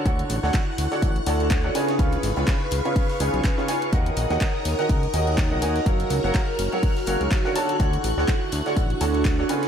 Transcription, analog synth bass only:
0.06 D2
0.30 A1
0.43 D2
0.78 D2
1.02 A1
1.27 D2
1.99 C#2
2.23 G#1
2.37 C#2
2.72 C#2
3.20 C#2
3.34 B1
3.93 D#2
4.17 A#1
4.30 D#2
4.65 D#2
4.89 C#2
5.14 D#2
5.51 A#1
5.62 D#2
5.86 F#1
6.10 C#2
6.24 F#1
6.59 F#1
7.07 F#1
7.21 C#2
7.80 D2
8.04 A1
8.18 D2
8.52 D2
8.77 A1
9.01 D2

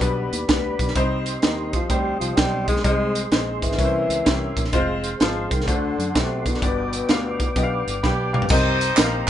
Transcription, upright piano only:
0.00 G3 B3 D4 B4
0.48 G3 B3 D4 B4
0.95 C3 G3 C4 D#4 C5
1.43 G3 C4 D#4 D#5
1.89 G3 C4 D#4 C5
2.37 G3 C4 D#4 C5
2.84 C3 G#3 C4 D#4 C5
3.31 G#3 C4 D#4 C5
3.78 C3 A#3 C#4 E4 B4
3.85 C5
4.25 A#3 C#4 E4 G4
4.72 G#3 C4 F4 C5
5.20 G3 C4 F4 C5
5.25 G#3
5.67 D3 A3 D4 F4 C5
5.74 F#4
6.14 A3 D4 F#4 D5
6.62 G2 B3 D4 G4 D5
7.09 B3 D4 G4 F5
7.56 B3 D4 G4 D#5
7.63 F5
8.03 F5 G5 B5
8.33 D5 F5 G5
8.49 C3 C4 D#4 G4 A#4 D#5
8.96 C4 D#4 G4 A#4 D#5
9.04 F5

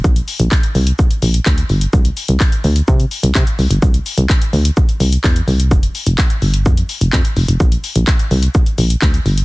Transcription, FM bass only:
0.04 A#1
0.40 A#1
0.75 C2
1.23 A#1
1.46 D2
1.70 G1
1.93 C2
2.29 C2
2.64 D2
2.88 C3
3.23 C2
3.35 C3
3.59 C2
3.70 G1
3.82 C2
4.18 C2
4.53 D2
5.00 C2
5.24 E2
5.48 C2
5.71 F1
6.07 F1
6.42 G1
6.66 F2
7.01 F1
7.13 F2
7.37 F1
7.48 F1
7.60 A#1
7.96 A#1
8.31 C2
8.78 A#1
9.02 D2
9.26 G1

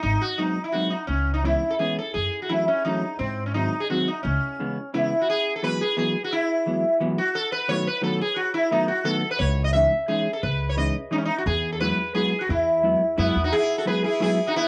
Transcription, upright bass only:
0.03 G#1
1.09 C#2
2.15 F#2
3.19 G#2
4.25 C#2
9.40 C#2
10.43 C#2
11.46 E2
12.49 E2
13.18 F#2
13.36 E2

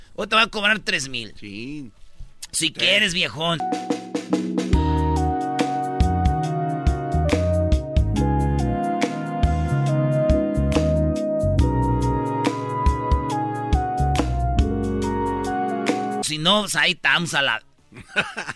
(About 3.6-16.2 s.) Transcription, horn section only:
4.72 A#2 F#3 D#4 F#4
8.15 B2 F3 G#3 F4
11.58 D#3 G#3 C#4 G#4
14.58 C#3 F#3 A#3 F#4

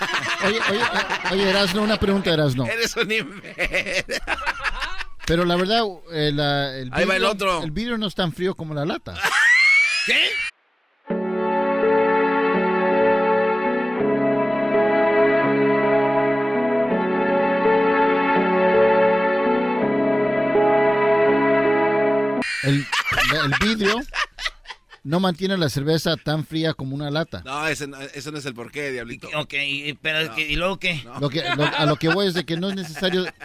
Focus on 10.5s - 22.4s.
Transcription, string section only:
11.09 F#3 C#4 A4
13.98 C#3 G#3 E4
16.92 F#3 C#4 A4
19.83 C#3 G#3 E4

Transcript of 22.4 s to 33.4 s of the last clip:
El, el vidrio no mantiene la cerveza tan fría como una lata. No, ese no- eso no es el porqué, diablito. Ok, y- pero ¿y luego qué? Lo que, lo- a lo que voy es de que no es necesario